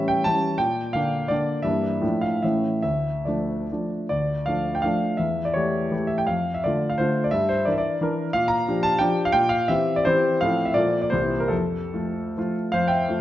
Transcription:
0.00 0.28 A2 medium
0.00 0.23 E3 soft
0.00 0.23 G3 soft
0.00 0.24 C#4 medium
0.00 0.28 E5 medium
0.08 0.25 G5 medium
0.24 0.56 E3 soft
0.24 0.57 G3 soft
0.24 0.56 C#4 soft
0.24 0.59 A5 medium
0.58 0.94 A#2 medium
0.58 0.94 G5 medium
0.93 1.27 D3 soft
0.93 1.27 A#3 soft
0.93 1.28 D4 soft
0.93 1.30 F5 medium
1.28 1.61 D3 soft
1.28 1.62 A#3 soft
1.28 1.62 D4 soft
1.28 1.64 D5 medium
1.62 2.01 G2 medium
1.62 1.99 E3 soft
1.62 1.99 A#3 soft
1.62 1.99 D4 soft
1.62 2.21 E5 medium
2.01 2.41 A2 medium
2.01 2.38 F3 soft
2.01 2.38 A3 soft
2.01 2.39 D4 soft
2.21 2.42 F5 medium
2.42 2.83 A2 soft
2.42 2.80 E3 soft
2.42 2.80 A3 soft
2.42 2.80 C#4 soft
2.42 2.81 E5 medium
2.83 3.25 D2 soft
2.83 3.26 E5 medium
3.25 3.66 F3 soft
3.25 3.66 A3 soft
3.25 3.66 D4 soft
3.25 3.89 D5 soft
3.72 4.06 F3 soft
3.72 4.06 A3 soft
3.72 4.06 D4 soft
4.09 4.46 D2 soft
4.09 4.47 D5 medium
4.46 4.80 F3 soft
4.46 4.80 A3 soft
4.46 4.81 D4 soft
4.46 4.74 F5 medium
4.75 4.83 G5 medium
4.82 5.16 F3 soft
4.82 5.16 A3 soft
4.82 5.16 D4 soft
4.82 5.19 F5 medium
5.17 5.55 E2 soft
5.17 5.46 E5 medium
5.45 5.55 D5 medium
5.54 5.89 E3 soft
5.54 5.89 A3 soft
5.54 5.89 G4 soft
5.54 6.09 C#5 medium
5.91 6.24 E3 soft
5.91 6.24 A3 soft
5.91 6.24 G4 soft
6.07 6.18 E5 medium
6.18 6.27 G5 medium
6.27 6.62 F2 soft
6.27 6.54 F5 medium
6.54 6.64 E5 medium
6.64 6.96 D3 soft
6.64 6.96 A3 soft
6.64 6.97 F4 soft
6.64 6.90 D5 medium
6.90 6.98 F5 medium
6.98 7.29 D3 soft
6.98 7.29 A3 soft
6.98 7.29 F4 medium
6.98 7.23 C5 medium
7.24 7.32 D5 medium
7.31 7.65 G2 medium
7.31 7.48 E5 medium
7.49 7.66 C5 medium
7.65 7.97 E3 soft
7.65 7.97 D4 soft
7.65 7.97 A#4 soft
7.65 7.72 D5 medium
7.72 7.79 E5 medium
7.78 7.99 D5 medium
8.01 8.29 E3 medium
8.01 8.29 D4 medium
8.01 8.30 A#4 medium
8.33 8.65 A#2 medium
8.33 8.48 F5 medium
8.48 8.83 A#5 medium
8.68 8.99 F3 soft
8.68 8.99 D4 soft
8.68 8.99 G4 soft
8.83 9.00 A5 medium
8.99 9.31 F3 medium
8.99 9.31 D4 medium
8.99 9.32 G4 medium
8.99 9.25 G5 medium
9.25 9.34 F5 medium
9.32 9.68 A#2 medium
9.32 9.51 G5 loud
9.49 9.68 F5 medium
9.68 10.02 E3 soft
9.68 10.02 C4 soft
9.68 10.02 G4 soft
9.68 9.96 E5 medium
9.96 10.06 D5 medium
10.05 10.37 E3 medium
10.05 10.37 C4 medium
10.05 10.37 G4 medium
10.05 10.39 C5 medium
10.41 10.75 A2 medium
10.41 10.72 F3 soft
10.41 10.73 C4 soft
10.41 10.73 A4 soft
10.41 10.66 F5 medium
10.65 10.75 E5 medium
10.74 11.12 A#2 medium
10.74 11.09 F3 soft
10.74 11.10 A#3 soft
10.74 11.10 A4 soft
10.74 11.00 D5 medium
11.02 11.12 D5 medium
11.10 11.50 C2 medium
11.10 11.47 E3 soft
11.10 11.47 A#3 soft
11.10 11.48 G4 soft
11.10 11.40 C5 medium
11.40 11.51 A#4 medium
11.48 11.91 F2 soft
11.48 12.55 A4 medium
11.93 12.32 F3 soft
11.93 12.32 A3 soft
11.93 12.33 F4 soft
12.37 12.71 F3 soft
12.37 12.71 A3 soft
12.37 12.71 F4 soft
12.72 13.05 F2 medium
12.72 12.88 C5 medium
12.72 12.89 F5 medium
12.88 13.21 E5 medium
12.88 13.21 G5 medium
13.08 13.21 F3 soft
13.08 13.21 A3 soft
13.08 13.21 F4 soft

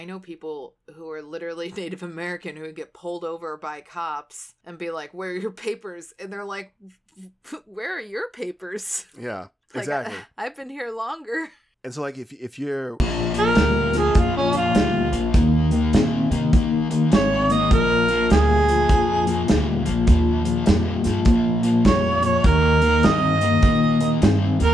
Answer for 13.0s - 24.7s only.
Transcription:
13.00 13.53 A#1 medium
13.00 13.31 A#2 medium
13.00 13.31 F3 medium
13.34 13.54 A#2 medium
13.34 13.54 F3 medium
13.34 closed hi-hat medium
13.39 13.95 A#4 medium
13.55 14.12 D2 medium
13.55 13.90 A#2 medium
13.55 13.90 G3 medium
13.55 snare loud
13.55 closed hi-hat medium
13.93 14.14 A#2 medium
13.93 14.14 F3 medium
13.93 snare soft
13.93 closed hi-hat medium
13.98 14.20 G#4 medium
14.15 14.71 F2 medium
14.15 14.50 A#2 medium
14.15 14.51 F3 medium
14.15 14.36 F4 medium
14.15 kick medium
14.15 closed hi-hat medium
14.37 14.55 C#4 medium
14.53 14.73 A#2 medium
14.53 14.74 F3 medium
14.53 closed hi-hat medium
14.57 15.14 F4 medium
14.75 15.11 D2 medium
14.75 15.10 A#2 medium
14.75 15.10 G3 medium
14.75 snare loud
14.75 closed hi-hat medium
15.12 15.33 A#1 medium
15.12 15.32 A#2 medium
15.12 15.32 F3 medium
15.12 closed hi-hat medium
15.34 15.90 D#2 medium
15.34 15.69 D#3 medium
15.34 15.69 A#3 medium
15.34 kick loud
15.34 closed hi-hat medium
15.71 15.92 D#3 medium
15.71 15.92 A#3 medium
15.71 closed hi-hat medium
15.93 16.29 A#2 medium
15.93 16.28 D#3 medium
15.93 16.28 C4 medium
15.93 snare loud
15.93 closed hi-hat medium
16.31 16.52 C3 medium
16.31 16.51 D#3 medium
16.31 16.51 A#3 medium
16.31 closed hi-hat medium
16.53 16.87 D#3 medium
16.53 17.09 D#3 medium
16.53 16.87 A#3 medium
16.53 kick loud
16.53 closed hi-hat medium
16.90 17.10 D#3 medium
16.90 17.10 A#3 medium
16.90 closed hi-hat medium
17.11 17.68 G#1 medium
17.11 17.46 D#3 medium
17.11 17.46 C4 medium
17.11 17.54 C#5 medium
17.11 snare loud
17.11 closed hi-hat medium
17.50 17.69 D#3 medium
17.50 17.70 A#3 medium
17.50 17.72 D#5 medium
17.50 closed hi-hat medium
17.71 18.27 A#1 medium
17.71 18.06 A#2 medium
17.71 18.06 F3 medium
17.71 18.30 A#4 medium
17.71 kick loud
17.71 closed hi-hat medium
18.09 18.29 A#2 medium
18.09 18.30 F3 medium
18.09 closed hi-hat medium
18.30 18.87 D2 medium
18.30 18.65 A#2 medium
18.30 18.65 G3 medium
18.30 19.46 G#4 loud
18.30 snare medium
18.30 closed hi-hat medium
18.69 18.88 A#2 medium
18.69 18.88 F3 medium
18.69 closed hi-hat medium
18.89 19.46 F2 medium
18.89 19.24 A#2 medium
18.89 19.24 F3 medium
18.89 kick loud
18.89 closed hi-hat medium
19.27 19.47 A#2 medium
19.27 19.47 F3 medium
19.27 closed hi-hat medium
19.48 19.85 D2 medium
19.48 19.83 A#2 medium
19.48 19.83 G3 medium
19.48 snare loud
19.48 closed hi-hat medium
19.85 20.07 A#1 medium
19.85 20.05 A#2 medium
19.85 20.06 F3 medium
19.85 closed hi-hat medium
20.07 20.64 D#2 medium
20.07 20.42 A#2 medium
20.07 20.42 F3 medium
20.07 kick loud
20.07 closed hi-hat medium
20.45 20.65 A#2 medium
20.45 20.65 F3 medium
20.45 closed hi-hat medium
20.66 21.03 F2 medium
20.66 21.01 A#2 medium
20.66 21.01 G3 medium
20.66 snare loud
20.66 closed hi-hat medium
21.04 21.26 G2 medium
21.04 21.24 A#2 medium
21.04 21.24 F3 medium
21.04 snare soft
21.04 closed hi-hat medium
21.25 21.83 A#2 medium
21.25 21.60 A#2 medium
21.25 21.61 F3 medium
21.25 kick loud
21.25 closed hi-hat medium
21.63 21.83 A#2 medium
21.63 21.84 F3 medium
21.63 closed hi-hat medium
21.85 22.41 F2 medium
21.85 22.20 A#2 medium
21.85 22.20 G3 medium
21.85 22.23 C#5 medium
21.85 kick medium
21.85 snare loud
21.85 closed hi-hat medium
22.22 22.42 A#2 medium
22.22 22.43 F3 medium
22.22 22.45 C#5 medium
22.22 closed hi-hat medium
22.44 23.01 D#2 medium
22.44 22.79 D#3 medium
22.44 22.79 A#3 medium
22.44 23.07 A#4 medium
22.44 kick loud
22.44 closed hi-hat medium
22.82 23.02 D#3 medium
22.82 23.02 A#3 medium
22.82 closed hi-hat medium
23.03 23.61 G2 medium
23.03 23.38 D#3 medium
23.03 23.38 C4 medium
23.03 24.20 D#5 loud
23.03 snare loud
23.03 closed hi-hat medium
23.41 23.61 D#3 medium
23.41 23.61 A#3 medium
23.41 closed hi-hat medium
23.62 24.19 A#2 medium
23.62 23.97 D#3 medium
23.62 23.97 A#3 medium
23.62 kick loud
23.62 closed hi-hat medium
24.00 24.20 D#3 medium
24.00 24.20 A#3 medium
24.00 closed hi-hat medium
24.22 24.58 G2 medium
24.22 24.56 D#3 medium
24.22 24.56 C4 medium
24.22 snare loud
24.22 closed hi-hat medium
24.59 24.73 D#2 medium
24.59 24.73 D#3 medium
24.59 24.73 A#3 medium
24.59 closed hi-hat medium
24.64 24.73 A#4 medium

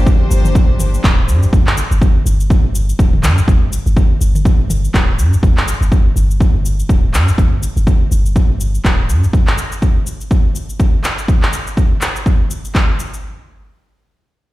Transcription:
0.00 0.25 G1 medium
0.00 1.49 F3 medium
0.00 1.49 A#3 medium
0.00 1.49 D4 medium
0.00 1.49 G4 medium
0.00 1.51 C5 medium
0.06 kick loud
0.06 cabasa soft
0.31 0.61 G1 medium
0.31 cabasa medium
0.45 mid tom medium
0.45 cabasa medium
0.55 kick loud
0.55 cabasa soft
0.70 0.98 G1 medium
0.79 mid tom medium
0.79 cabasa medium
0.94 cabasa medium
1.04 1.30 D1 medium
1.04 kick loud
1.04 clap loud
1.04 cabasa soft
1.28 1.45 G2 loud
1.28 cabasa medium
1.43 cabasa medium
1.53 1.83 G1 loud
1.53 kick loud
1.53 cabasa soft
1.67 clap medium
1.77 cabasa medium
1.91 2.20 G1 medium
1.91 cabasa medium
2.02 kick loud
2.02 cabasa soft
2.26 2.56 G1 medium
2.26 cabasa loud
2.40 cabasa medium
2.50 kick loud
2.50 cabasa soft
2.64 2.93 G1 medium
2.75 cabasa medium
2.89 cabasa medium
2.99 3.25 D1 medium
2.99 kick loud
2.99 cabasa soft
3.13 mid tom medium
3.23 3.40 G2 loud
3.23 clap medium
3.23 mid tom medium
3.23 cabasa medium
3.38 cabasa medium
3.48 3.78 G1 loud
3.48 kick loud
3.48 cabasa soft
3.73 cabasa medium
3.86 4.15 G1 medium
3.86 cabasa medium
3.97 kick loud
3.97 cabasa soft
4.21 4.51 G1 medium
4.21 cabasa medium
4.35 mid tom medium
4.35 cabasa medium
4.45 kick loud
4.45 cabasa soft
4.59 4.88 G1 medium
4.70 mid tom medium
4.70 cabasa medium
4.85 cabasa medium
4.94 5.20 D1 medium
4.94 kick loud
4.94 clap medium
4.94 cabasa soft
5.19 5.35 G2 loud
5.19 cabasa medium
5.33 cabasa medium
5.43 5.73 G1 loud
5.43 kick loud
5.43 cabasa soft
5.57 clap medium
5.68 cabasa medium
5.81 6.10 G1 medium
5.81 cabasa soft
5.92 kick loud
5.92 cabasa soft
6.16 6.46 G1 medium
6.16 cabasa medium
6.31 cabasa soft
6.40 kick loud
6.40 cabasa soft
6.54 6.83 G1 medium
6.65 cabasa medium
6.80 cabasa soft
6.89 7.15 D1 medium
6.89 kick loud
6.89 cabasa soft
7.14 7.30 G2 loud
7.14 clap medium
7.14 cabasa medium
7.28 cabasa medium
7.38 7.68 G1 loud
7.38 kick loud
7.38 cabasa soft
7.63 cabasa medium
7.76 8.05 G1 medium
7.76 cabasa soft
7.87 kick loud
7.87 cabasa soft
8.11 8.41 G1 medium
8.11 cabasa medium
8.26 cabasa soft
8.36 kick loud
8.36 cabasa soft
8.50 8.78 G1 medium
8.61 cabasa medium
8.75 cabasa soft
8.85 9.11 D1 medium
8.85 kick loud
8.85 clap medium
8.85 cabasa soft
9.09 9.26 G2 loud
9.09 cabasa medium
9.24 cabasa soft
9.33 kick loud
9.33 cabasa soft
9.47 clap medium
9.58 cabasa medium
9.72 cabasa soft
9.82 kick loud
9.82 cabasa soft
10.07 cabasa medium
10.21 cabasa soft
10.31 kick loud
10.31 cabasa soft
10.55 cabasa medium
10.69 cabasa soft
10.80 kick loud
10.80 cabasa soft
11.04 clap medium
11.04 cabasa medium
11.18 cabasa soft
11.28 kick loud
11.28 cabasa soft
11.43 clap medium
11.53 cabasa medium
11.67 cabasa soft
11.77 kick loud
11.77 cabasa soft
12.01 clap medium
12.01 cabasa medium
12.16 cabasa soft
12.26 kick loud
12.26 cabasa soft
12.51 cabasa medium
12.65 cabasa soft
12.75 kick loud
12.75 clap medium
12.75 cabasa soft
13.00 cabasa medium
13.14 cabasa soft

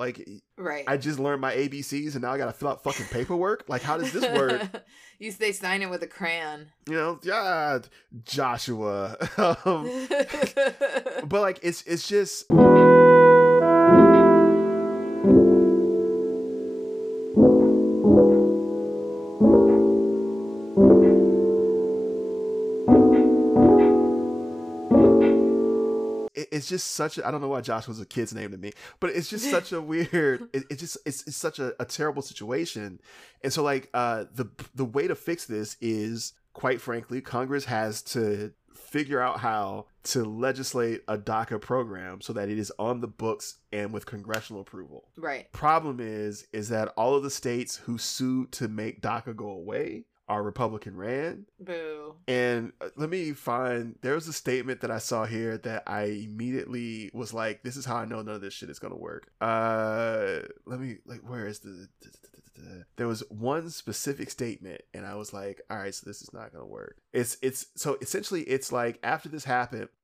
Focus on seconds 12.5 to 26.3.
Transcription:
12.51 13.89 E3 medium
12.51 13.89 G#3 medium
12.58 13.92 B3 medium
12.58 13.93 D4 medium
12.58 13.56 B4 loud
12.64 13.95 F#4 medium
13.61 14.60 E4 medium
13.87 15.25 F3 medium
13.87 14.00 G#3 soft
13.93 15.30 A3 medium
13.93 15.26 C4 medium
13.93 15.29 E4 medium
14.00 15.32 G4 medium
15.24 17.31 G3 medium
15.28 17.33 C4 medium
15.28 17.34 E4 medium
15.34 17.36 F4 medium
15.34 17.37 A4 medium
17.36 18.06 A3 medium
17.36 18.07 C4 medium
17.36 18.08 D#4 medium
17.41 18.09 F#4 medium
17.41 18.10 B4 medium
18.04 19.41 G#3 medium
18.04 19.42 D4 medium
18.11 19.44 E4 medium
18.11 19.46 F#4 medium
18.17 19.48 B4 medium
19.40 20.78 A3 medium
19.40 20.80 C#4 medium
19.46 20.81 E4 medium
19.46 20.83 G4 medium
19.53 20.84 A#4 medium
20.77 22.83 G3 medium
20.77 22.85 C4 medium
20.84 22.86 E4 medium
20.84 22.88 F4 medium
20.90 22.90 A4 medium
22.88 23.54 B3 medium
22.88 23.59 C4 medium
22.88 23.60 D#4 medium
22.92 23.60 F#4 medium
22.92 23.61 A4 medium
23.56 24.93 B3 medium
23.56 24.94 D4 medium
23.62 24.96 E4 medium
23.62 24.98 F#4 medium
23.68 24.99 G#4 medium
24.91 26.28 A#3 medium
24.91 26.28 C#4 medium
24.97 26.28 E4 medium
24.97 26.28 G4 medium
25.04 26.28 A4 medium

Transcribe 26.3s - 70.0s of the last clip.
it's just such a I don't know why Josh was a kid's name to me, but it's just such a weird. It, it's just it's it's such a, a terrible situation, and so like uh the the way to fix this is quite frankly Congress has to figure out how to legislate a DACA program so that it is on the books and with congressional approval. Right. Problem is, is that all of the states who sued to make DACA go away are Republican ran. Boo. And uh, let me find, there was a statement that I saw here that I immediately was like, this is how I know none of this shit is going to work. Uh, let me, like, where is the, there was one specific statement and I was like, all right, so this is not going to work. It's, it's, so essentially it's like after this happened,